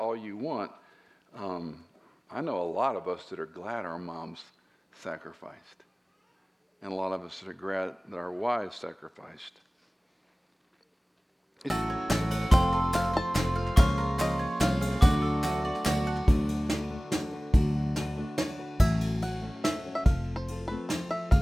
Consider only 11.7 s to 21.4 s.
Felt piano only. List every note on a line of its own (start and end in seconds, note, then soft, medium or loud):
11.70 12.48 A1 medium
11.70 12.48 A2 medium
11.70 12.09 F#3 medium
11.70 12.09 C#4 medium
11.70 12.09 E4 medium
11.70 12.10 A4 medium
11.70 12.10 C#5 medium
11.70 11.94 E5 medium
12.09 12.35 F#3 medium
12.09 12.35 C#4 medium
12.09 12.35 E4 medium
12.09 12.35 A4 medium
12.09 12.36 C#5 medium
12.52 13.73 F1 medium
12.52 13.73 F2 medium
12.52 12.77 F3 medium
12.52 12.77 A3 medium
12.52 12.78 C4 medium
12.52 12.78 A4 medium
12.52 12.78 C5 medium
12.93 13.19 F3 medium
12.93 13.19 A3 medium
12.93 13.19 C4 medium
12.93 13.19 A4 medium
12.93 13.19 C5 medium
13.35 13.61 F3 medium
13.35 13.61 A3 medium
13.35 13.61 C4 medium
13.35 13.61 A4 medium
13.35 13.61 C5 medium
13.77 14.02 F3 medium
13.77 14.03 A#3 medium
13.77 14.03 C#4 medium
13.77 14.03 G#4 medium
13.77 14.03 C#5 medium
14.19 14.44 F3 medium
14.19 14.44 A#3 medium
14.19 14.45 C#4 medium
14.19 14.45 G#4 medium
14.19 14.45 C#5 medium
14.61 14.86 F3 medium
14.61 14.86 A#3 medium
14.61 14.86 C#4 medium
14.61 14.86 G#4 medium
14.61 14.86 C#5 medium
15.02 16.24 D2 medium
15.02 16.24 D3 medium
15.02 15.28 F#3 medium
15.02 15.28 A3 medium
15.02 15.28 D4 medium
15.02 15.28 A4 medium
15.02 15.28 D5 medium
15.43 15.69 F#3 medium
15.43 15.69 A3 medium
15.43 15.69 D4 medium
15.43 15.69 A4 medium
15.43 15.69 E5 medium
15.64 15.84 D5 medium
15.86 16.11 F#3 medium
15.86 16.11 A3 medium
15.86 16.11 D4 medium
15.86 16.12 A4 medium
15.86 16.12 D5 medium
15.86 16.06 F#5 medium
16.06 16.26 A5 medium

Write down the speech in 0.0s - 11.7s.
all you want. Um, I know a lot of us that are glad our moms sacrificed, and a lot of us that are glad that our wives sacrificed. You